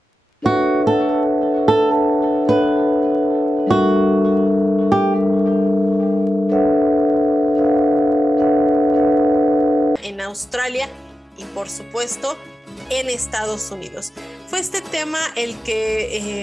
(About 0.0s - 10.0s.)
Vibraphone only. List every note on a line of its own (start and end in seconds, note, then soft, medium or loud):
0.42 0.95 D4 medium
0.42 0.96 A4 medium
0.42 0.96 B4 medium
0.42 0.96 C#5 medium
0.42 0.96 E5 medium
0.42 0.97 F#5 loud
1.08 1.72 D4 medium
1.08 1.73 A4 medium
1.08 1.73 B4 medium
1.08 1.73 C#5 medium
1.08 1.74 E5 medium
1.08 1.74 F#5 medium
1.88 2.37 D4 medium
1.88 2.38 A4 medium
1.88 2.38 B4 medium
1.88 2.38 C#5 medium
1.88 2.38 E5 medium
1.88 2.39 F#5 medium
2.46 3.51 D4 medium
2.46 3.51 A4 medium
2.46 3.52 B4 medium
2.46 3.52 C#5 medium
2.46 3.52 E5 medium
2.46 3.52 F#5 medium
3.67 4.85 G3 medium
3.67 4.86 D4 medium
3.67 4.86 A4 medium
3.67 4.87 A#4 medium
3.67 4.87 E5 medium
5.13 6.30 G3 medium
5.13 6.31 D4 medium
5.13 6.31 A4 medium
5.13 6.31 A#4 medium
5.13 6.32 E5 medium
6.49 7.35 D4 medium
6.49 7.35 A4 medium
6.49 7.35 B4 medium
6.49 7.36 C#5 medium
6.49 7.36 E5 medium
6.49 7.36 F#5 medium
7.56 8.21 D4 medium
7.56 8.21 A4 medium
7.56 8.21 B4 medium
7.56 8.22 C#5 medium
7.56 8.22 E5 medium
7.56 7.63 F5 medium
7.65 8.25 F#5 medium
8.37 8.86 D4 medium
8.37 8.86 A4 medium
8.37 8.87 B4 medium
8.37 8.87 C#5 medium
8.37 8.87 E5 medium
8.37 8.87 F#5 medium
8.94 9.96 D4 medium
8.94 9.96 A4 medium
8.94 9.96 B4 medium
8.94 9.96 C#5 medium
8.94 9.96 E5 medium
8.94 9.96 F#5 medium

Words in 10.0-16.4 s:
en Australia y por supuesto en Estados Unidos. Fue este tema el que